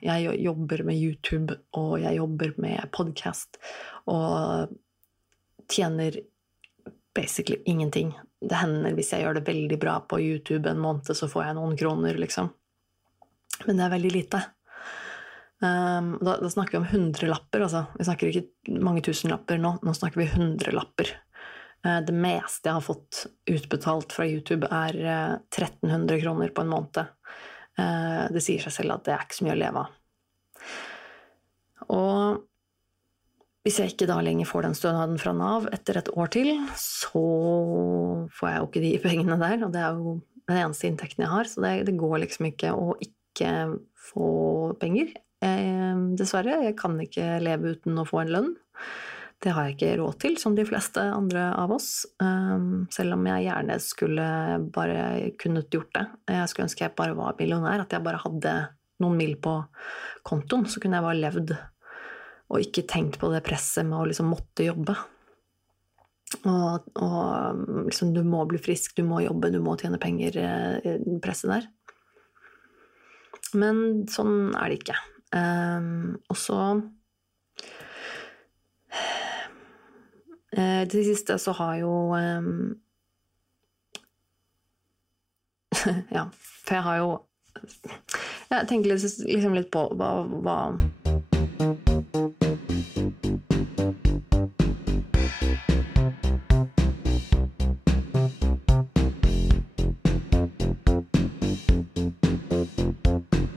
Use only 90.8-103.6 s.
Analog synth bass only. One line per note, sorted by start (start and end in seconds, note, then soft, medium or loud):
91.05 91.17 D#2 loud
91.32 91.44 D#2 loud
91.60 91.71 D#3 loud
91.87 91.99 D#2 loud
92.14 92.26 D#3 loud
92.41 92.53 D#2 loud
92.69 92.81 F1 medium
92.96 93.08 G1 loud
93.23 93.35 G1 loud
93.51 93.62 G1 loud
93.78 93.90 G2 loud
94.05 94.17 G1 loud
94.32 94.44 G2 medium
94.60 94.72 G1 loud
94.87 94.99 G1 medium
95.14 95.26 C2 loud
95.42 95.53 C2 loud
95.69 95.81 C2 loud
95.96 96.08 C3 loud
96.23 96.35 C2 loud
96.50 96.62 C3 loud
96.78 96.90 C2 loud
97.05 97.17 B1 loud
97.32 97.44 C2 loud
97.60 97.71 C2 loud
97.87 97.99 C2 loud
98.14 98.26 C3 loud
98.41 98.53 C2 loud
98.69 98.80 C3 loud
98.96 99.08 C2 loud
99.23 99.59 F1 loud
99.78 99.90 F1 loud
100.05 100.17 F1 loud
100.32 100.44 F2 loud
100.60 100.72 F1 loud
100.87 100.99 F2 loud
101.14 101.26 F1 medium
101.42 101.53 G1 loud
101.69 101.81 F1 loud
101.96 102.08 F1 loud
102.23 102.35 F1 loud
102.51 102.62 F2 loud
102.78 102.90 F1 loud
103.05 103.17 F2 loud
103.33 103.44 F1 loud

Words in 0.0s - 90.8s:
Jeg jobber med YouTube, og jeg jobber med podkast. Og tjener basically ingenting. Det hender hvis jeg gjør det veldig bra på YouTube en måned, så får jeg noen kroner, liksom. Men det er veldig lite. Um, da, da, snakker vi om hundrelapper, altså. Vi snakker ikke mange tusenlapper nå, nå snakker vi hundrelapper. Uh, det meste jeg har fått utbetalt fra YouTube, er uh, 1300 kroner på en måned. Uh, det sier seg selv at det er ikke så mye å leve av. Og hvis jeg ikke da lenger får den stønaden fra Nav etter et år til, så får jeg jo ikke de pengene der, og det er jo den eneste inntekten jeg har, så det, det går liksom ikke å ikke få penger. Eh, dessverre. Jeg kan ikke leve uten å få en lønn. Det har jeg ikke råd til, som de fleste andre av oss. Um, selv om jeg gjerne skulle bare kunnet gjort det. Jeg skulle ønske jeg bare var millionær, at jeg bare hadde noen mil på kontoen, så kunne jeg bare levd og ikke tenkt på det presset med å liksom måtte jobbe. Og, og liksom, du må bli frisk, du må jobbe, du må tjene penger, eh, presset der. Men sånn er det ikke. Um, og så uh, Til det siste så har jo um, Ja, for jeg har jo Jeg tenker liksom litt på hva, hva,